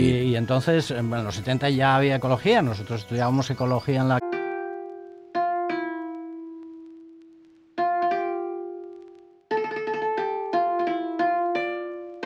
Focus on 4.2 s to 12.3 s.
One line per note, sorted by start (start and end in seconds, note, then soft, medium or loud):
4.20 5.31 F4 medium
4.20 4.32 G4 medium
4.20 4.59 A4 medium
4.32 5.58 G4 medium
5.35 5.75 F4 medium
5.69 7.84 E4 medium
7.78 8.02 F4 medium
8.02 9.37 F4 medium
8.11 9.53 G4 medium
9.51 9.57 A4 medium
9.57 9.64 A4 medium
9.64 9.70 A4 medium
9.71 9.76 A4 medium
9.76 9.87 A4 medium
9.87 9.93 A4 medium
9.94 10.01 A4 medium
10.02 11.19 A4 medium
10.17 11.43 G4 medium
10.53 10.79 F4 medium
10.79 10.93 F4 medium
10.87 11.25 E4 medium
11.19 12.26 F4 medium
11.55 12.26 D5 medium